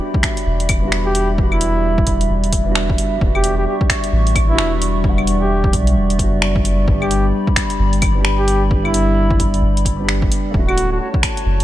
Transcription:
Already playing: upright piano G3 B3 D4 F#4, ambient pad G3 D5 E5 B5
0.14 kick
0.23 finger snap, kick, closed hi-hat
0.37 closed hi-hat
0.46 sub bass E1
0.60 closed hi-hat
0.69 kick, closed hi-hat, claves
0.80 upright piano G3 B3
0.85 upright piano D4 F#4
0.92 finger snap
1.06 muted trumpet G4
1.15 closed hi-hat
1.35 upright piano G3 B3, kick
1.40 upright piano D4 F#4
1.52 muted trumpet E4, claves
1.61 closed hi-hat
1.98 kick
2.07 kick, closed hi-hat
2.21 closed hi-hat
2.30 sub bass E1
2.44 closed hi-hat
2.53 kick, closed hi-hat
2.64 upright piano G3 B3
2.69 upright piano D4 F#4
2.75 finger snap
2.90 kick
2.98 closed hi-hat
3.18 sub bass E1, upright piano G3 B3, ambient pad C#6, kick
3.23 upright piano D4 F#4
3.35 muted trumpet G4, claves
3.44 closed hi-hat
3.58 muted trumpet G4
3.67 muted trumpet G4
3.81 kick
3.90 finger snap, kick, closed hi-hat
4.04 closed hi-hat
4.13 sub bass A1
4.27 closed hi-hat
4.35 kick, closed hi-hat, claves
4.46 upright piano G3 B3, muted trumpet E4
4.52 upright piano D4 F#4
4.58 sub bass E1, finger snap
4.82 closed hi-hat
5.01 upright piano G3 B3, kick
5.07 upright piano D4 F#5
5.18 claves
5.27 closed hi-hat
5.41 muted trumpet G4
5.64 kick
5.73 sub bass B1, kick, closed hi-hat
5.87 closed hi-hat
5.95 sub bass E1
6.10 closed hi-hat
6.16 sub bass F#1, upright piano G3 B3, kick, closed hi-hat
6.21 upright piano D4 F#4
6.42 finger snap
6.56 kick
6.65 closed hi-hat
6.85 sub bass G1, upright piano G3 B3, ambient pad B5, kick
6.90 upright piano D4 G4
7.02 muted trumpet G4, claves
7.11 closed hi-hat
7.47 kick
7.56 finger snap, kick, closed hi-hat
7.70 closed hi-hat
7.79 sub bass G1
7.93 closed hi-hat
8.02 kick, closed hi-hat, claves
8.12 upright piano G3 B3
8.18 upright piano D4 G4
8.25 finger snap
8.38 muted trumpet G4
8.48 closed hi-hat
8.67 upright piano G3 B3, kick
8.73 upright piano D4 G4
8.85 muted trumpet E4, claves
8.94 closed hi-hat
9.31 kick
9.40 kick, closed hi-hat
9.54 closed hi-hat
9.62 sub bass G1
9.77 closed hi-hat
9.85 kick, closed hi-hat
9.96 upright piano G3 B3
10.02 upright piano D4 G4
10.09 finger snap
10.22 kick
10.32 closed hi-hat
10.51 sub bass D1, upright piano A3 C#4, ambient pad F#4 C#5 A5, kick
10.56 upright piano E4 F#4
10.68 muted trumpet F#4, claves
10.78 closed hi-hat
10.92 muted trumpet F#4
11.00 muted trumpet F#4
11.14 kick
11.23 finger snap, kick, closed hi-hat
11.37 closed hi-hat
11.46 sub bass F#1
11.60 closed hi-hat

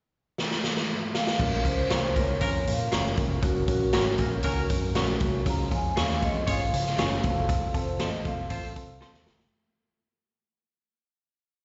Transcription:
0.38 snare
0.51 snare
0.64 snare
0.76 snare
1.15 vibraphone F5, snare
1.27 snare
1.39 fingered electric bass A#1, tonewheel organ F3 A#3 C#4 F4, upright piano C#4 F4 A#4, kick, crash, muted conga
1.65 fingered electric bass C#2, upright piano C#4 F4 A#4, vibraphone C5, kick, closed hi-hat, muted conga
1.90 fingered electric bass C2, upright piano C#4 F4 A#4, clean electric guitar F4 A#4 C#5, snare, closed hi-hat, high conga
2.14 fingered electric bass C#2, horn section C#4 F4 A#4, upright piano C#4 F4 A#4, vibraphone C#5, kick, closed hi-hat
2.40 fingered electric bass F2, horn section C#4 F4 A#4, upright piano C#4 F4, kick, closed hi-hat
2.66 fingered electric bass A#2, upright piano C#4 F4 A#4, closed hi-hat, muted conga, low conga
2.70 vibraphone F5
2.92 fingered electric bass F#1, upright piano C#4 F4 A#4, clean electric guitar F4 A#4 C#5, snare, closed hi-hat, high conga
3.06 high conga
3.16 fingered electric bass F1, upright piano C#4 F4 A#4, kick, closed hi-hat, high conga
3.42 fingered electric bass F#1, tonewheel organ F#3 F#4, upright piano C#4 F#4 A#4, kick, closed hi-hat, muted conga
3.68 fingered electric bass A#1, upright piano C#4 F#4 A#4, kick, closed hi-hat, muted conga
3.93 fingered electric bass G#1, upright piano C#4 F#4 A#4, clean electric guitar F#4 A#4 C#5, snare, closed hi-hat, high conga
4.06 snare
4.18 fingered electric bass A#1, upright piano C#4 F#4 A#4, horn section C#4 F#4 A#4, kick, closed hi-hat, low conga
4.43 fingered electric bass C#2, horn section C#4 F#4 A#4, upright piano C#4 F#4 A#4, kick, closed hi-hat
4.70 fingered electric bass F#2, upright piano C#4 F#4 A#4, kick, closed hi-hat, muted conga
4.95 fingered electric bass A#1, upright piano C#4 F#4 A#4, clean electric guitar F#4 A#4 C#5, snare, closed hi-hat, high conga
5.09 high conga
5.20 fingered electric bass C2, upright piano C#4 F#4 A#4, kick, closed hi-hat, high conga
5.45 fingered electric bass C#2, tonewheel organ F3 G#3 F4, upright piano C#4 F4 G#4, kick, closed hi-hat, muted conga
5.50 vibraphone A#5
5.71 fingered electric bass F2, upright piano C#4 F4 G#4, kick, closed hi-hat, muted conga
5.75 vibraphone G#5
5.96 fingered electric bass D#2, upright piano C#4 F4 G#4, clean electric guitar F4 G#4 C#5, vibraphone F5, snare, closed hi-hat, high conga
6.10 snare
6.22 upright piano C#4 F4 G#4, horn section F4 G#4 C#5, vibraphone D#5, kick, closed hi-hat
6.34 fingered electric bass F2
6.47 fingered electric bass G#1, upright piano C#4 F4 G#4, horn section F4 G#4 C#5, vibraphone F5, kick, closed hi-hat
6.73 fingered electric bass C#3, upright piano C#4 F4 G#4, closed hi-hat, muted conga, low conga
6.86 snare
6.98 fingered electric bass F#1, upright piano C#4 F4 G#4, clean electric guitar F4 G#4 C#5, snare, closed hi-hat, high conga
7.12 high conga
7.22 fingered electric bass F1, tonewheel organ F3 A3 C4 F4, upright piano C4 F4 F#4, vibraphone F5, kick, closed hi-hat, high conga
7.30 upright piano A4
7.49 kick, closed hi-hat, muted conga
7.74 fingered electric bass F1, upright piano C4 F4 A4, vibraphone C5, kick, closed hi-hat, muted conga
7.99 fingered electric bass A1, upright piano C4 F4 A4, clean electric guitar F4 A4 C5, snare, closed hi-hat, high conga
8.25 fingered electric bass F1, upright piano C4 F4 A4, horn section F4 A4 C5, vibraphone F5, kick, closed hi-hat, low conga
8.50 fingered electric bass A1, upright piano C4 F4 A4, horn section F4 A4 C5, kick, closed hi-hat
8.76 upright piano C4 F4 A4, kick, closed hi-hat, muted conga
8.88 fingered electric bass C2
9.01 upright piano C4 F4 A4, clean electric guitar F4 A4 C5, snare, high conga
9.13 fingered electric bass D#2, snare, high conga
9.26 fingered electric bass F1, upright piano C4 F4 A4, snare, high conga
9.38 fingered electric bass F#1, snare

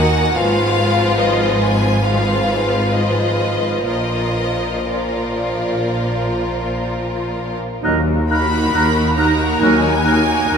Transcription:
Already playing: double bass section D#2, cello section D#3, viola section A#3 D#4, violin section F#4 A#4 F#5
0.36 double bass section G#1, cello section G#2, viola section F3 F4, violin section F4 B4 F5
1.20 violin section D#5
1.63 violin section G#5
2.04 viola section F3 F4, violin section F4 B4 F5
2.92 violin section D#5
3.86 double bass section A#1, cello section A#2, viola section F3 F4, violin section F4 A#4 D#5
4.88 viola section F3 F4, violin section F4 A#4 D5
7.82 cello section D#2, double bass section D#2, trombone section D#3 F#3, french horn section A#3 D#4, clarinet D#4, oboe A#4, flute F#6
8.30 viola section A#3 D#4, clarinet D#4, violin section F#4 A#4 B5, oboe A#4, flute F#6
8.72 double bass section D#2, cello section D#2, clarinet D#4, oboe A#4, flute F#6
9.17 viola section A#3 D#4, clarinet D#4, violin section F#4 A#4 A#5, oboe A#4, flute F#6
9.60 cello section D#2, double bass section D#2, trombone section D#3 F#3, french horn section A#3 D#4, clarinet D#4, oboe A#4, violin section G#5, flute F#6
10.05 viola section A#3 D#4, clarinet D#4, violin section F#4 A#4, oboe A#4, flute F#6
10.49 double bass section D#2, cello section D#2, clarinet D#4, oboe A#4, flute F#6

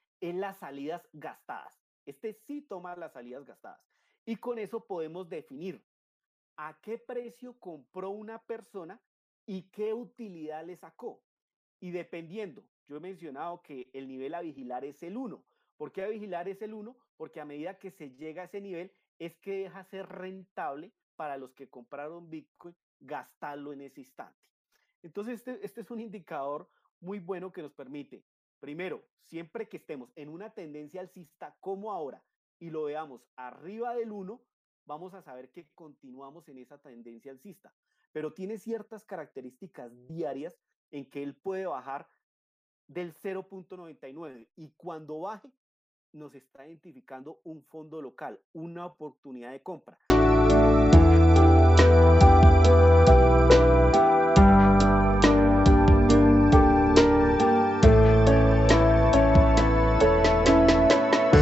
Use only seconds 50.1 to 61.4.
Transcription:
Already playing: sub bass A1, grand piano D3 A3 D4 F#4, nylon-string guitar D3 A3 D4 E4, ambient pad A4 E5 F#5 D6
50.49 nylon-string guitar A3, grand piano D4, closed hi-hat
50.92 nylon-string guitar E2, sub bass E2, grand piano E3, ambient pad B4 E5 G5, kick, closed hi-hat
51.35 nylon-string guitar D4, grand piano G4, closed hi-hat
51.77 grand piano B3, nylon-string guitar B3, snare, closed hi-hat
52.21 sub bass E2, nylon-string guitar D4, grand piano G4, kick, closed hi-hat
52.43 kick
52.64 grand piano B3, nylon-string guitar B3, closed hi-hat
53.07 sub bass B1, nylon-string guitar E4, grand piano G4, kick, closed hi-hat
53.50 nylon-string guitar D4, grand piano B4, snare, closed hi-hat
53.93 nylon-string guitar B3, grand piano G4, closed hi-hat
54.36 sub bass G1, nylon-string guitar G2, grand piano G3, ambient pad A#3 A5, kick, closed hi-hat
54.80 nylon-string guitar D4, grand piano G4, closed hi-hat
55.22 nylon-string guitar A#3, grand piano D4, snare, closed hi-hat
55.66 sub bass G1, nylon-string guitar D4, grand piano G4, kick, closed hi-hat
55.88 kick
56.09 nylon-string guitar A#3, grand piano D4, closed hi-hat
56.52 sub bass D1, grand piano G4, nylon-string guitar A4, kick, closed hi-hat
56.96 nylon-string guitar D4, grand piano A#4, snare, closed hi-hat
57.39 nylon-string guitar A#3, grand piano G4, closed hi-hat
57.83 sub bass A1, nylon-string guitar A2, grand piano A3, ambient pad B4 E5 A5 C#6, kick, closed hi-hat
58.26 nylon-string guitar C#4, grand piano C#5, closed hi-hat
58.69 nylon-string guitar B3, grand piano E4, snare, closed hi-hat
59.13 sub bass A1, nylon-string guitar C#4, grand piano C#5, closed hi-hat
59.35 kick
59.57 nylon-string guitar B3, grand piano E4, snare, closed hi-hat
60.00 sub bass E1, nylon-string guitar A4, grand piano C#5, closed hi-hat
60.24 snare
60.45 nylon-string guitar C#4, grand piano E4, snare, closed hi-hat
60.68 snare
60.90 nylon-string guitar B3, grand piano C#5, snare, closed hi-hat
61.13 snare
61.33 sub bass D2, grand piano D3, nylon-string guitar D3, kick, crash

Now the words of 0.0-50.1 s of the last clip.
en las salidas gastadas. Este sí toma las salidas gastadas. Y con eso podemos definir a qué precio compró una persona y qué utilidad le sacó. Y dependiendo, yo he mencionado que el nivel a vigilar es el 1. ¿Por qué a vigilar es el 1? Porque a medida que se llega a ese nivel es que deja ser rentable para los que compraron Bitcoin gastarlo en ese instante. Entonces, este, este es un indicador muy bueno que nos permite, primero, siempre que estemos en una tendencia alcista como ahora y lo veamos arriba del 1, vamos a saber que continuamos en esa tendencia alcista, pero tiene ciertas características diarias en que él puede bajar del 0.99 y cuando baje nos está identificando un fondo local, una oportunidad de compra.